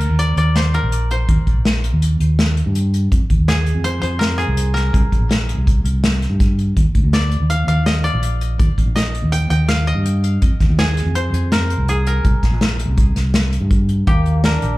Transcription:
Already playing: A#4
0.01 closed hi-hat
0.10 D#2
0.19 D5, closed hi-hat
0.36 D#2 D5, closed hi-hat
0.56 C5, snare, closed hi-hat
0.74 A#4, closed hi-hat
0.83 A#1
0.92 closed hi-hat
1.11 C5, closed hi-hat
1.29 D#2, kick, closed hi-hat
1.47 A#1, kick, closed hi-hat
1.57 A#1
1.65 snare, closed hi-hat
1.84 closed hi-hat
1.93 D#2
2.02 closed hi-hat
2.20 D#2, closed hi-hat
2.39 snare, closed hi-hat
2.57 closed hi-hat
2.66 G2
2.75 closed hi-hat
2.94 closed hi-hat
3.12 F2, kick, closed hi-hat
3.30 D#2, kick, closed hi-hat
3.39 D#2
3.48 G#4, snare, closed hi-hat
3.66 closed hi-hat
3.75 F2
3.84 C5, closed hi-hat
4.02 F2 C5, closed hi-hat
4.19 A#4, snare, closed hi-hat
4.38 G#4, closed hi-hat
4.48 C2
4.57 closed hi-hat
4.74 A#4, snare, closed hi-hat
4.94 C2, kick, closed hi-hat
5.12 A#1, kick, closed hi-hat
5.21 A#1
5.31 snare, closed hi-hat
5.49 closed hi-hat
5.57 C2
5.67 kick, closed hi-hat
5.84 C2, closed hi-hat
6.04 snare, closed hi-hat
6.22 snare, closed hi-hat
6.30 G2
6.40 kick, snare, closed hi-hat
6.59 closed hi-hat
6.77 D#2, kick, closed hi-hat
6.95 D2, kick, closed hi-hat
7.04 D2
7.13 D5, snare, closed hi-hat
7.31 closed hi-hat
7.40 D#2
7.50 F5, closed hi-hat
7.67 D#2 F5, closed hi-hat
7.86 D#5, snare, closed hi-hat
8.04 D5, closed hi-hat
8.14 A#1
8.23 closed hi-hat
8.41 closed hi-hat
8.59 D#2, kick, closed hi-hat
8.78 A#1, kick, closed hi-hat
8.86 A#1
8.96 D#5, snare, closed hi-hat
9.15 closed hi-hat
9.23 D#2
9.32 G5, closed hi-hat
9.50 D#2 G5, closed hi-hat
9.68 F5, snare, closed hi-hat
9.87 D#5, closed hi-hat
9.95 G2
10.06 closed hi-hat
10.24 closed hi-hat
10.42 F2, kick, closed hi-hat
10.60 D#2, kick, snare, closed hi-hat
10.69 D#2
10.79 G#4, snare, closed hi-hat
10.97 snare, closed hi-hat
11.05 F2
11.15 C5, closed hi-hat
11.33 F2, closed hi-hat
11.52 A#4, snare, closed hi-hat
11.70 closed hi-hat
11.78 C2
11.88 G#4, closed hi-hat
12.06 A#4, closed hi-hat
12.25 C2, kick, closed hi-hat
12.43 A#1, kick, snare, closed hi-hat
12.52 A#1
12.61 snare, closed hi-hat
12.79 closed hi-hat
12.88 C2
12.98 kick, closed hi-hat
13.16 C2, snare, closed hi-hat
13.34 snare, closed hi-hat
13.53 closed hi-hat
13.61 G2
13.71 kick, closed hi-hat
13.89 closed hi-hat
14.07 D#2 A#3 G4, kick, closed hi-hat
14.26 closed hi-hat
14.44 D4 A#4, snare, closed hi-hat
14.62 A#1, closed hi-hat

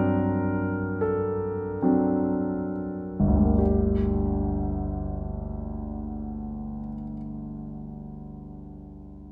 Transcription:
Already playing: G2 F#3 C4 D4 A#4
1.01 A4
1.82 F#3 C4 D4
3.20 G1
3.28 D2
3.36 G3
3.44 A#3
3.53 D4
3.59 G4

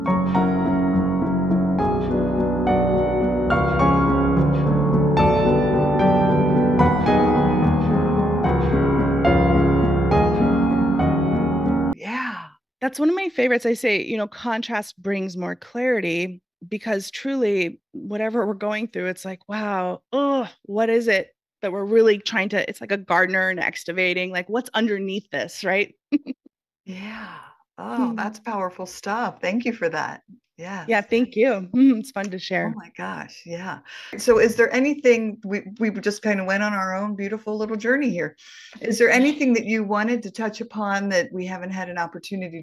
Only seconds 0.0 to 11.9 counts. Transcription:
0.06 F#1 F#2 C#5 A#5 C#6
0.35 F#3 C#4 E4 A#4 F#5 A#5
0.65 F#3 C#4 E4
0.93 F#1 F#2
1.22 F#3 C#4 E4
1.50 F#3 C#4 E4
1.79 B0 B1 G#4 G#5
2.10 F#3 B3 D4
2.38 F#3 B3 D4
2.67 B0 B1 F#4 D5 F#5
2.94 F#3 B3 D4
3.21 F#3 B3 D4
3.46 C#1
3.50 C#2 F5 C#6 F6
3.79 F3 G#3 C#4 C#5 G#5 C#6
4.07 F3 G#3 C#4
4.36 D1 D2
4.66 D3 F#3 A3
4.93 D3 F#3 A3
5.17 B0 B1 A4 D5 A5
5.45 D3 G3 B3
5.73 D3 G3 B3
5.99 B0 B1 G4 D5 G5
6.29 D3 G3 B3
6.54 D3 G3 B3
6.77 D#1 D#2 B4 B5
6.81 F#5
7.06 D#3 F#3 B3 G#4 D#5 G#5
7.35 D#3 F#3 B3
7.62 D#1 D#2
7.90 F#3 G#3 C4
8.17 F#3 G#3 C4
8.41 C#1 F#5
8.45 C#2 F#4
8.73 G#3 C#4
8.98 G#3 C#4
9.25 C#1 C#2 F4 C#5 F5
9.54 G#3 C#4
9.83 G#3 C#4
10.11 D#1 D#2 G#4 D#5 G#5
10.40 F#3 A#3 C#4
10.70 F#3 A#3 C#4
10.99 D#1 D#2 F#4 D#5 F#5
11.33 F#3 A#3 C#4
11.65 F#3 A#3 C#4

